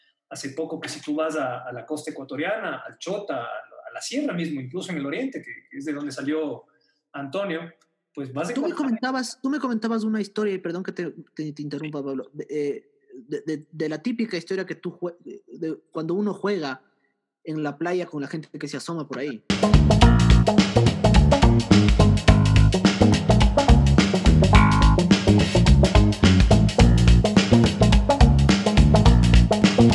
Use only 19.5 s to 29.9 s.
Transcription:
19.62 G#3, closed hi-hat, muted conga
19.73 D2, muted clean electric guitar stroke, kick, closed hi-hat, high conga, low conga
19.90 A1 G#3, closed hi-hat
20.01 A#1 A#3, kick, closed hi-hat, low conga
20.20 closed hi-hat, muted conga
20.30 muted clean electric guitar stroke, kick, closed hi-hat
20.47 G#3, closed hi-hat
20.58 muted fingered electric bass stroke, snare, muted conga
20.76 A#2 A#3, closed hi-hat, muted conga
20.86 muted clean electric guitar stroke, closed hi-hat, high conga, low conga
21.04 A#1 G#3, closed hi-hat
21.14 D2, muted clean electric guitar stroke, kick, closed hi-hat, muted conga, high conga
21.31 C#4, snare, closed hi-hat, muted conga
21.42 A#2 A#3, kick, closed hi-hat, high conga
21.60 closed hi-hat
21.70 G#2, snare, high conga
21.88 kick, closed hi-hat
21.99 G1 G#3, closed hi-hat, high conga, low conga
22.17 closed hi-hat
22.28 G#1 G#3, kick, closed hi-hat, low conga
22.45 closed hi-hat
22.56 muted clean electric guitar stroke, kick, closed hi-hat
22.72 F#3, closed hi-hat
22.84 muted fingered electric bass stroke, snare, muted conga
23.01 G#2 A#3, closed hi-hat, muted conga
23.12 muted clean electric guitar stroke, closed hi-hat, high conga, low conga
23.29 A#1 G#3, closed hi-hat
23.41 muted clean electric guitar stroke, kick, closed hi-hat, high conga
23.57 C#4, snare, closed hi-hat, muted conga
23.68 C#2 A#3, kick, closed hi-hat, high conga
23.87 closed hi-hat
23.98 snare, muted conga, high conga
24.14 F#3, closed hi-hat
24.25 D#2, muted clean electric guitar stroke, kick, closed hi-hat, high conga, low conga
24.42 G1 F#3, closed hi-hat
24.53 G#1 G#3, kick, closed hi-hat, muted conga, low conga
24.72 closed hi-hat, muted conga
24.81 muted clean electric guitar stroke, kick, closed hi-hat
24.98 F3, closed hi-hat, high conga
25.11 muted fingered electric bass stroke, snare
25.27 G#2 F#3, closed hi-hat
25.38 muted clean electric guitar stroke, open hi-hat, high conga, low conga
25.55 A#1 F3, closed hi-hat
25.66 C#2, muted clean electric guitar stroke, kick, closed hi-hat, high conga
25.83 F#3, snare, closed hi-hat, muted conga
25.95 G#2 G#3, kick, closed hi-hat, high conga
26.12 closed hi-hat
26.23 F#2, snare, muted conga, high conga
26.40 kick, closed hi-hat, muted conga
26.50 A1 G#3, closed hi-hat, high conga, low conga
26.69 closed hi-hat
26.78 A#1 A#3, kick, closed hi-hat, low conga
26.98 closed hi-hat
27.07 muted clean electric guitar stroke, kick, closed hi-hat
27.24 G#3, closed hi-hat
27.36 muted fingered electric bass stroke, snare, muted conga
27.52 A#2 A#3, closed hi-hat, muted conga
27.64 muted clean electric guitar stroke, closed hi-hat, high conga, low conga
27.80 A#1 G#3, closed hi-hat
27.92 muted clean electric guitar stroke, kick, closed hi-hat, muted conga, high conga
28.09 C#4, closed hi-hat, muted conga
28.21 C#2 A#3, kick, closed hi-hat, high conga
28.39 closed hi-hat
28.49 snare, muted conga, high conga
28.66 G#3, closed hi-hat
28.77 D2, muted clean electric guitar stroke, kick, closed hi-hat, high conga, low conga
28.94 A1 G#3, closed hi-hat
29.05 A#1 A#3, kick, closed hi-hat, muted conga, low conga
29.23 closed hi-hat, muted conga
29.33 muted clean electric guitar stroke, kick, closed hi-hat
29.51 G#3, closed hi-hat
29.62 muted fingered electric bass stroke, snare, muted conga
29.78 A#2 A#3, closed hi-hat, muted conga
29.90 muted clean electric guitar stroke, high conga, low conga

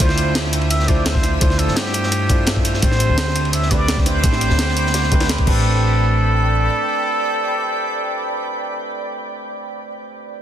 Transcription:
Already playing: E6
0.00 D2 A3 D4 E4 F4 C5, kick, closed hi-hat, ride
0.09 snare
0.18 closed hi-hat, ride
0.35 snare, closed hi-hat, ride
0.45 snare
0.53 closed hi-hat, ride
0.62 ride
0.70 E5, closed hi-hat, ride
0.79 snare
0.88 A3 D4 E4 F4 C5 D5, kick, closed hi-hat, ride
1.06 C5, snare, closed hi-hat, ride
1.15 kick, snare
1.23 snare, closed hi-hat, ride
1.40 D2 A3 D4 E4 F4 C5, kick, closed hi-hat, ride
1.50 snare
1.59 A4, closed hi-hat, ride
1.68 G2, snare
1.76 G4, snare, closed hi-hat, ride
1.85 snare
1.94 closed hi-hat, ride
2.03 snare
2.12 closed hi-hat, ride
2.29 A3 D4 E4 F4 C5, kick, closed hi-hat, ride
2.46 snare, closed hi-hat, ride
2.56 kick
2.65 closed hi-hat, ride
2.74 snare
2.82 A1 A3 C4 D4 G4 C5 G5 B5 D6, kick, closed hi-hat, ride
2.92 snare
3.00 closed hi-hat, ride
3.09 D2
3.18 snare, closed hi-hat, ride
3.27 snare
3.36 closed hi-hat, ride
3.45 ride
3.53 E5, closed hi-hat, ride
3.62 snare
3.70 A3 C4 D4 G4 B4 D5, kick, closed hi-hat, ride
3.88 snare, closed hi-hat, ride
3.97 kick, snare
4.06 C5, snare, closed hi-hat, ride
4.23 A1 A3 C4 D4 G4 C5, kick, closed hi-hat, ride
4.32 snare
4.41 closed hi-hat, ride
4.50 D2, snare
4.59 snare, closed hi-hat, ride
4.68 snare
4.77 closed hi-hat, ride
4.86 snare
4.94 snare, closed hi-hat, ride
5.03 snare
5.11 A3 C4 D4 G4 B4, kick, closed hi-hat, ride
5.20 snare, ride
5.29 snare, closed hi-hat
5.38 kick, ride
5.46 A1 A3 C4 D4 G4 A4 B4 D5 G5 B5, kick, crash

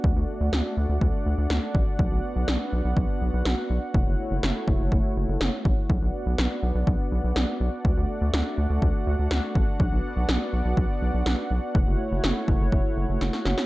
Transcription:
Already playing: D4 F#4 D5 F#5
0.04 D2 A3, kick
0.16 D2
0.41 D2
0.53 D2, snare
0.77 D2
0.89 D2
1.01 D2, kick
1.26 D2
1.38 D2
1.50 D2, snare
1.75 A1, kick
1.99 B1 B3 F#4, kick
2.11 B1
2.36 B1
2.48 B1, snare
2.73 B1
2.85 B1
2.97 B1, kick
3.22 B1
3.34 B1
3.45 B1, snare
3.70 B1
3.94 F#1 A3 E4 C#5, kick
4.07 F#1
4.31 F#1
4.43 F#1, snare
4.68 F#1, kick
4.80 F#1
4.92 F#1, kick
5.16 F#1
5.28 F#1
5.41 F#1, snare
5.65 A1, kick
5.89 B1 B3 D4 F#4 D5 F#5, kick
6.02 B1
6.26 B1
6.38 B1, snare
6.63 B1
6.75 B1
6.87 B1, kick
7.12 B1
7.24 B1
7.36 B1, snare
7.60 B1
7.85 D2 A3, kick
7.97 D2
8.21 D2
8.33 D2, snare
8.58 D2
8.70 D2
8.82 D2, kick
9.07 D2
9.19 D2
9.31 D2, snare
9.55 A1, kick
9.80 B1 B3 D5, kick
9.92 B1
10.16 B1
10.29 B1, snare
10.53 B1
10.65 B1
10.77 B1, kick
11.02 B1
11.14 B1
11.26 B1, snare
11.51 B1
11.75 F#1 A3 E4 C#5, kick
11.87 F#1
12.12 F#1
12.24 F#1, snare
12.48 F#1, kick
12.61 F#1
12.72 F#1, kick
12.97 F#1
13.09 F#1
13.21 F#1, snare
13.33 snare
13.45 F#1, snare
13.58 snare

